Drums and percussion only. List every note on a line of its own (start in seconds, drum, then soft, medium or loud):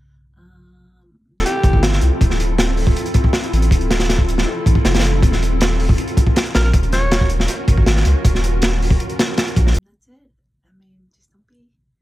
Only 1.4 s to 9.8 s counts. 1.46 closed hi-hat medium
1.63 kick loud
1.63 closed hi-hat medium
1.73 kick medium
1.83 snare loud
1.83 closed hi-hat medium
1.93 snare medium
2.01 closed hi-hat medium
2.21 kick loud
2.21 closed hi-hat medium
2.30 snare soft
2.40 closed hi-hat medium
2.58 snare loud
2.58 closed hi-hat medium
2.77 open hi-hat medium
2.87 kick medium
2.96 closed hi-hat medium
3.06 closed hi-hat soft
3.14 kick medium
3.14 closed hi-hat medium
3.24 kick loud
3.33 snare loud
3.33 closed hi-hat medium
3.43 closed hi-hat soft
3.53 closed hi-hat medium
3.62 closed hi-hat soft
3.71 kick loud
3.71 closed hi-hat medium
3.81 closed hi-hat soft
3.91 snare loud
3.91 closed hi-hat medium
3.99 snare loud
3.99 closed hi-hat medium
4.09 snare loud
4.09 closed hi-hat medium
4.18 kick medium
4.28 closed hi-hat medium
4.38 snare medium
4.66 kick loud
4.66 closed hi-hat medium
4.75 kick medium
4.85 snare loud
4.85 closed hi-hat medium
4.94 snare loud
4.94 closed hi-hat medium
4.99 snare medium
4.99 closed hi-hat medium
5.04 closed hi-hat medium
5.23 kick loud
5.23 closed hi-hat medium
5.32 snare soft
5.43 closed hi-hat medium
5.61 snare loud
5.61 closed hi-hat medium
5.80 open hi-hat medium
5.89 kick loud
5.98 closed hi-hat loud
6.08 closed hi-hat soft
6.17 kick loud
6.17 closed hi-hat medium
6.27 kick loud
6.36 snare loud
6.36 closed hi-hat medium
6.46 closed hi-hat soft
6.55 snare loud
6.55 closed hi-hat medium
6.73 kick loud
6.73 closed hi-hat medium
6.83 closed hi-hat soft
6.92 snare soft
6.92 closed hi-hat medium
7.11 snare loud
7.11 closed hi-hat medium
7.21 kick medium
7.30 closed hi-hat medium
7.40 snare medium
7.48 closed hi-hat medium
7.68 kick medium
7.68 closed hi-hat medium
7.78 kick medium
7.86 snare loud
7.86 closed hi-hat medium
7.97 snare medium
8.05 closed hi-hat medium
8.25 kick loud
8.25 closed hi-hat medium
8.35 snare soft
8.44 closed hi-hat medium
8.62 snare loud
8.62 closed hi-hat medium
8.82 open hi-hat medium
8.90 kick loud
9.00 closed hi-hat medium
9.09 closed hi-hat soft
9.19 snare loud
9.19 closed hi-hat medium
9.38 snare loud
9.38 closed hi-hat loud
9.48 closed hi-hat soft
9.56 kick loud
9.56 closed hi-hat medium
9.67 snare soft
9.74 closed hi-hat medium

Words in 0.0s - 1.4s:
Um,